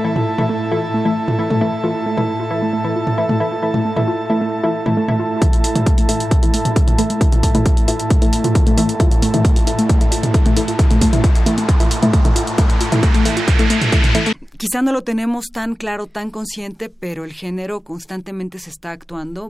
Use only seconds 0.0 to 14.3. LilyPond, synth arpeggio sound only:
\new Staff \with { instrumentName = "Synth arpeggio sound" } { \time 4/4 \key c \major \tempo 4 = 134 r16 f'16 r16 a16 a16 r16 f'16 r16 a16 a16 r16 f'16 r16 a16 a16 r16 | f'16 r16 a16 a16 r16 f'16 r16 a16 a16 r16 f'16 r16 a16 a16 r16 f'16 | r16 a16 a16 r16 f'16 r16 a16 a16 r16 f'16 r16 a16 a16 r16 f'16 r16 | a16 r16 f'16 r16 a16 a16 r16 f'16 r16 a16 a16 r8. a16 a16 |
r16 f'16 r16 a16 a16 r16 f'16 r16 a16 a16 r16 f'16 r16 a16 a16 r16 | f'16 r16 a16 a16 r16 f'16 r16 a16 r8 f'16 r16 a16 a16 r16 f'16 | r16 a16 a16 r16 f'16 r16 a16 a16 r16 f'16 r16 a16 a16 r16 f'16 r16 | a16 r16 f'16 r16 a16 a16 r16 f'16 r16 a16 a16 r16 f'16 r16 a16 a16 | }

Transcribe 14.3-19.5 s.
quizá no lo tenemos tan claro, tan consciente, pero el género constantemente se está actuando